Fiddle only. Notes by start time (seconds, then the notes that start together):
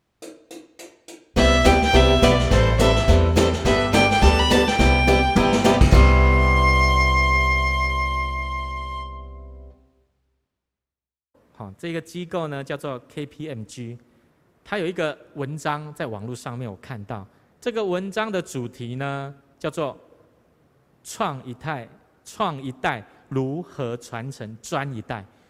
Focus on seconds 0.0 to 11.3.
1.36 E5
1.66 G5
1.84 G5
1.96 E5
2.23 D5
2.52 C5
2.80 E5
3.65 E5
3.93 G5
4.11 G5
4.21 A5
4.39 B5
4.52 A5
4.67 G5
5.93 C6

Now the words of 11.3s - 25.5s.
好，这个机构呢叫做 KPMG，他有一个文章在网络上面我看到，这个文章的主题呢叫做“创一代，创一代如何传承专一代”，